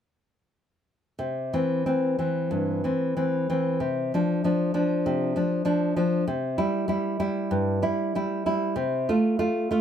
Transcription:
1.19 C3
1.53 E3 C4
1.86 E3 C4
2.19 E3 C4
2.51 G2
2.84 E3 C4
3.17 E3 C4
3.50 E3 C4
3.80 C3
4.14 F3 D4
4.44 F3 D4
4.74 F3 D4
5.06 C3
5.36 F3 D4
5.65 F3 D4
5.96 F3 D4
6.27 C3
6.58 G3 E4
6.88 G3 E4
7.20 G3 E4
7.51 G2
7.82 G3 E4
8.15 G3 E4
8.46 G3 E4
8.76 C3
9.09 A3 F4
9.39 A3 F4
9.71 A3 F4

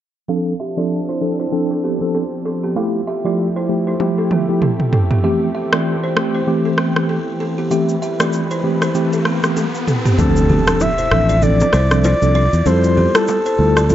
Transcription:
0.28 F3 C4 D4 A4 F5
0.60 G4 E5
0.77 F3 C4 D4 F4 A4 D5
1.09 E4 C5
1.21 F3 C4 D4 A4
1.40 E4 C5
1.52 F3 C4 D4 A4
1.71 C4 A4
1.84 B3 G4
2.01 F3 C4 D4 A4
2.15 C4 A4
2.46 C4 A4
2.63 B3 G4
2.76 F3 A3 E4 G4 A4 F5
3.07 G4 E5
3.25 F3 A3 E4 F4 G4 D5
3.56 E4 C5
3.69 F3 A3 E4 G4
3.87 E4 C5
4.00 F3 A3 E4 G4, high tom
4.18 C4 A4
4.31 B3 G4, mid tom
4.48 F3 A3 E4 G4
4.62 C4 A4, mid tom
4.80 mid tom
4.93 C4 A4, floor tom
5.11 B3 G4, floor tom
5.23 E3 A3 C4 G4 E5, riser
5.55 G4 E5
5.72 E3 A3 C4 F4 G4 D5, cross-stick
6.04 E4 C5
6.16 E3 A3 C4 G4, cross-stick
6.34 E4 C5
6.47 E3 A3 C4 G4
6.65 C4 A4
6.78 B3 G4, cross-stick
6.96 E3 A3 C4 G4, cross-stick
7.09 C4 A4
7.40 C4 A4
7.58 B3 G4
7.71 E3 A3 C4 G4 B4 E5, shaker
7.89 shaker
8.02 G4 E5, shaker
8.20 E3 A3 C4 F4 G4 D5, cross-stick, shaker
8.33 shaker
8.51 E4 C5, shaker
8.64 E3 A3 C4 G4
8.82 E4 C5, cross-stick, shaker
8.94 E3 A3 C4 G4, shaker
9.13 C4 A4, shaker
9.25 B3 G4, cross-stick
9.43 E3 A3 C4 G4, cross-stick, shaker
9.57 C4 A4, high tom, shaker
9.75 shaker
9.88 C4 A4, mid tom, shaker
10.05 B3 G4, floor tom, shaker
10.18 D2 F3 C4 D4 A4, impact, low conga, shaker
10.36 shaker
10.49 B3 G4, low conga
10.67 F3 C4 D4 A4, cross-stick, shaker
10.80 E5, high bongo, shaker
10.98 E4 C5, shaker
11.11 A1 F3 C4 D4 A4, cross-stick
11.29 F4 D5, shaker
11.42 F3 C4 D4 A4 D5, low conga, shaker
11.60 low bongo, shaker
11.73 C2 E4 C5, cross-stick, low bongo, shaker
11.91 F3 C4 D4 A4, cross-stick, shaker
12.04 F4 C5 D5, high bongo, shaker
12.22 C2 F3 C4 D4 A4, shaker
12.34 F4 D5, low bongo
12.53 E2, shaker
12.66 F2 G3 C4 E4 F4 A4 C5, low conga, shaker
12.84 shaker
12.97 B3 G4, low conga
13.15 G3 C4 E4 F4 A4, cross-stick, shaker
13.28 A4, high bongo, shaker
13.46 E4 C5, shaker
13.58 D2 G3 E4 F4 A4
13.77 F4 D5, cross-stick, shaker
13.89 G3 E4 F4 A4, low conga, shaker

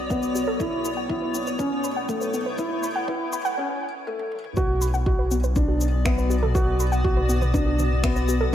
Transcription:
Already playing: B1 B3 F#4 C#5 D5
0.10 B3 E5, kick, shaker
0.23 B4, shaker
0.35 F#4, shaker
0.47 A4
0.59 B1 A3 E4 B4, kick, shaker
0.85 B5, shaker
0.97 F#5
1.09 E4, kick
1.22 B4
1.34 B3 E4, shaker
1.47 B4, shaker
1.59 C#4 B4, kick, shaker
1.84 B5, shaker
1.96 F#5
2.09 A3, kick, shaker
2.21 B4, shaker
2.33 B3, shaker
2.46 B4
2.58 E4 B4, kick, shaker
2.83 B5, shaker
2.96 F#5
3.08 E4 B4, kick
3.33 B5, shaker
3.45 F#5, shaker
3.57 C#4
4.07 A3, high tom
4.19 high tom
4.32 mid tom
4.44 mid tom
4.57 B1 B3 F#4 B4, kick, shaker
4.81 D5 B5, shaker
4.94 F#4 F#5, shaker
5.06 F#4, kick
5.19 B4
5.31 B3, shaker
5.44 B4, shaker
5.56 D4 B4, kick, shaker
5.68 F#4
5.81 shaker
6.05 B3 E5, finger snap, kick, shaker
6.18 B4, shaker
6.30 F#4, shaker
6.43 A4, mid tom
6.55 F#4 B4, kick, shaker
6.80 B5, shaker
6.92 F#5, shaker
7.04 F#4, kick
7.17 B4, mid tom
7.29 B3, shaker
7.42 B4, mid tom, shaker
7.54 D4 B4, kick, shaker
7.66 F#4
7.79 mid tom, shaker
8.04 B3 E5, finger snap, kick, shaker
8.16 B4, shaker
8.28 F#4, shaker
8.41 A4

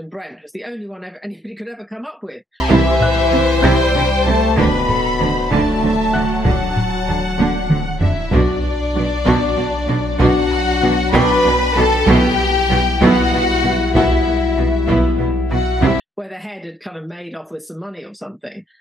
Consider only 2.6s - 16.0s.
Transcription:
Already playing: C2 G4 G5 G6
2.69 C2 C3 E3 E4 C5 E5, taiko
3.01 E5 F#6, taiko low-mid
3.32 C2 C3 E4
3.63 C2 C3 G3 E4 G5 G6, taiko
3.95 C2 C3 D4
4.26 C2 C3 A3 E4 A5
4.57 D1 D2 B2 D3 F#3 D4 B4 B5, taiko
4.89 A4, taiko low-mid
5.19 D2 D3 D4 C5
5.50 D2 D3 A3 D4 D5 A5, taiko
5.82 D2 D3 C4 E5
6.13 D2 D3 D4 F#5 F#6
6.44 D2 D3 F#3 D4 F#5 A5, taiko
6.76 taiko low-mid
7.08 D2 D3 D4
7.39 D2 D3 D4, taiko high
7.70 D2 D3 C4, taiko mid
8.00 D2 D3 D4 E4 E5, taiko low
8.32 B1 B2 F#3 D4 F#4 D5, taiko
8.95 B1 B2 D4 F#4
9.26 B1 B2 D4 F#4 A5, taiko
9.57 B1 B2 D4 F#4
9.88 B1 B2 D4 F#4
10.19 B1 B2 D4 F#4 F#5, taiko
10.51 taiko rim
10.82 B1 B2 D4 F#4
11.13 B1 B2 F#3 D4 B4 G5 B5, taiko
11.45 B1 B2 F#3 D4
11.76 B1 B2 F#3 D4 A4 A5
12.07 B1 B2 G3 B3 E4 G4 G5, taiko
12.69 B1 B2 B3 E4
13.01 B1 B2 B3 E4 F#4 F#5, taiko
13.32 B1 B2 B3 E4
13.64 B1 B2 B3 E4
13.95 B1 B2 B3 E4 F#4 E5 F#5, taiko
14.57 B1 B2 B3 E4
14.88 B1 B2 B3 E4 E5, taiko
15.19 B1 B2 B3 E4
15.51 B1 B2 B3 E4 F#4 F#5, taiko rim
15.82 C2 C3 G3 E4 E5, taiko

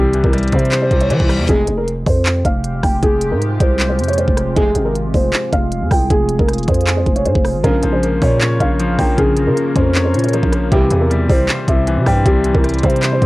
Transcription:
Already playing: C2 C3 E3 G3 C4 G4 C5
0.13 E3, closed hi-hat
0.24 C2 A#4, kick
0.33 G3, cross-stick, closed hi-hat
0.38 closed hi-hat
0.43 closed hi-hat
0.48 closed hi-hat
0.52 C3 C4 C5, kick, closed hi-hat
0.59 closed hi-hat
0.65 closed hi-hat
0.72 C5, clap, closed hi-hat, reverse cymbal
0.82 C5
0.91 C2 C3, kick, closed hi-hat
1.01 C#5, closed hi-hat
1.10 E3 C5, closed hi-hat
1.20 C2, kick
1.29 G3, cross-stick, open hi-hat
1.39 E2
1.49 F1 F2 C3 G#3 F4 G4 G#4, kick, closed hi-hat
1.67 F1, closed hi-hat
1.77 A#4
1.88 closed hi-hat
2.06 F2 C5, kick, open hi-hat
2.26 clap, closed hi-hat
2.45 F1 F5, kick, closed hi-hat
2.64 closed hi-hat
2.83 F1 G5, kick, cross-stick, open hi-hat
3.03 F1 G#4, kick, closed hi-hat
3.21 closed hi-hat
3.31 G#2 A#4
3.42 closed hi-hat
3.60 C2 C5, kick, closed hi-hat
3.79 clap, closed hi-hat
3.89 C5
3.99 F2, closed hi-hat
4.04 closed hi-hat
4.08 C#5, closed hi-hat
4.13 closed hi-hat
4.18 C5, closed hi-hat
4.28 F1, kick
4.37 cross-stick, closed hi-hat
4.56 F1 F2 C3 G#3 G#4, kick, closed hi-hat
4.75 G#1, closed hi-hat
4.85 A#4
4.95 closed hi-hat
5.14 F1 C5, kick, open hi-hat
5.33 clap, closed hi-hat
5.53 F1 F5, kick, closed hi-hat
5.72 closed hi-hat
5.82 F2
5.91 C2 G5, kick, cross-stick, open hi-hat
6.10 F1 G#4, kick, closed hi-hat
6.29 closed hi-hat
6.39 F1 A#4, kick
6.48 cross-stick, closed hi-hat
6.53 closed hi-hat
6.58 closed hi-hat
6.63 closed hi-hat
6.68 F2 C5, kick, closed hi-hat
6.74 closed hi-hat
6.81 closed hi-hat
6.87 clap, closed hi-hat
6.97 C5
7.06 F1, kick, closed hi-hat
7.16 C#5, closed hi-hat
7.26 G#2 C5, closed hi-hat
7.35 F1, kick
7.45 cross-stick, open hi-hat
7.54 G#1
7.64 A#1 C#2 A#2 C#3 F3 A#3 A#4, kick, closed hi-hat
7.83 A#1 F3, closed hi-hat
7.93 C5
8.03 A#3, closed hi-hat
8.22 A#2 C#4 C#5, kick, open hi-hat
8.41 C#5, clap, closed hi-hat
8.60 A#1 C#3 F5, kick, closed hi-hat
8.79 F3, closed hi-hat
8.99 A#1 A#3 G5, kick, cross-stick, open hi-hat
9.18 A#1 C#3 G#4, kick, closed hi-hat
9.37 F3, closed hi-hat
9.47 C#3 A#4
9.56 A#3, closed hi-hat
9.76 F2 C#4 C5, kick, closed hi-hat
9.95 C#5, clap, closed hi-hat
10.05 C5
10.14 A#2 C#3, closed hi-hat
10.19 closed hi-hat
10.24 C#5, closed hi-hat
10.29 closed hi-hat
10.33 F3 A#4, closed hi-hat
10.43 A#1, kick
10.52 A#3, cross-stick, closed hi-hat
10.72 C2 G2 C3 E3 G3 E4 G4 C5, kick, closed hi-hat
10.90 E2 E3, closed hi-hat
11.01 A#4
11.10 G3, closed hi-hat
11.29 C2 C4 C5, kick, open hi-hat
11.49 C5, clap, closed hi-hat
11.68 C2 C3 E5, kick, closed hi-hat
11.87 E3, closed hi-hat
11.97 C3
12.06 G2 G3 G5, kick, cross-stick, open hi-hat
12.26 C2 C3 G4, kick, closed hi-hat
12.44 E3, closed hi-hat
12.55 C2 A#4, kick
12.64 G3, cross-stick, closed hi-hat
12.69 closed hi-hat
12.74 closed hi-hat
12.79 closed hi-hat
12.83 C3 C4 C5, kick, closed hi-hat
12.90 closed hi-hat
12.96 closed hi-hat
13.03 C5, clap, closed hi-hat
13.13 C5
13.22 C2 C3, kick, closed hi-hat

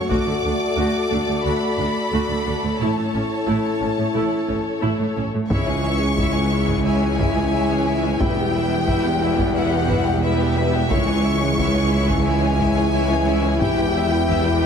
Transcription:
Already playing: A3 F#4 C#5
0.09 D2 A3 F#4 A4 D5 D6, taiko
0.26 D2 A3
0.43 D2 A3 D4
0.77 D2 A3 F#4
1.11 D2 A3 D4
1.28 D2 A3
1.44 D2 A3 F#4 B5
1.78 D2 A3 D4
2.11 D2 A3 F#4
2.28 D2 A3
2.46 D2 A3 D4
2.63 D2 A3
2.80 A1 A2 A3 C#4 E4 C#5 A5
2.96 A2 A3
3.14 A1 A2 A3 C#4
3.47 A1 A2 A3 E4
3.81 A1 A2 A3 C#4
3.98 A2 A3
4.14 A1 A2 A3 E4
4.48 A1 A2 A3 C#4
4.81 A1 A2 A3 E4
4.99 A2 A3
5.17 A1 A2 A3 C#4
5.33 A2 A3
5.49 C#2 C#3 E3 G#3 E4 C#5 E5 C#6, taiko
5.67 E3 C#4 G#4 C#5
5.84 G#3 E4 C#5 E5
6.00 E3 C#4 G#4 C#5
6.17 G#3 E4 C#5 E5, taiko
6.33 E3 C#4 G#4 C#5
6.51 G#3 E4 C#5 E5
6.67 E3 C#4 G#4 C#5, taiko
6.84 G#3 E4 C#5 E5 G#5
7.02 E3 C#4 G#4 C#5
7.18 G#3 E4 C#5 E5, taiko
7.36 E3 C#4 G#4 C#5
7.52 G#3 E4 C#5 E5
7.68 E3 C#4 G#4 C#5
7.86 G#3 E4 C#5 E5
8.02 E3 C#4 G#4 C#5
8.19 E1 E2 B2 G3 E4 B4 E5 G5, taiko
8.36 E3 B3 G4 G5
8.52 G3 E4 B4 E5
8.69 E3 B3 G4 G5
8.87 G3 E4 B4 E5, taiko
9.05 E3 B3 G4 G5
9.21 G3 E4 B4 E5
9.38 E3 B3 G4 G5, taiko
9.54 G3 E4 B4 E5 F#5
9.71 E3 B3 G4 G5
9.89 G3 E4 B4 E5, taiko
10.05 E3 B3 G4 G5
10.22 G3 E4 B4 E5
10.39 E3 B3 G4 G5
10.56 G3 E4 B4 E5
10.73 E3 B3 G4 G5
10.89 C#2 C#3 E3 G#3 E4 C#5 E5 C#6, taiko
11.07 E3 C#4 G#4 C#5
11.24 G#3 E4 C#5 E5
11.40 E3 C#4 G#4 C#5
11.57 G#3 E4 C#5 E5, taiko
11.74 E3 C#4 G#4 C#5
11.91 G#3 E4 C#5 E5
12.07 E3 C#4 G#4 C#5, taiko
12.24 G#3 E4 C#5 E5 G#5
12.42 E3 C#4 G#4 C#5
12.58 G#3 E4 C#5 E5, taiko
12.75 E3 C#4 G#4 C#5
12.91 G#3 E4 C#5 E5
13.08 E3 C#4 G#4 C#5
13.25 G#3 E4 C#5 E5
13.42 E3 C#4 G#4 C#5
13.58 E1 E2 G3 B3 E4 G4 E5 G5, taiko
13.62 B2
13.75 E3 E4 G4 G5
13.92 G3 E4 G4 E5
14.09 E3 E4 G4 G5
14.26 G3 E4 G4 E5, taiko
14.44 E3 E4 G4 G5

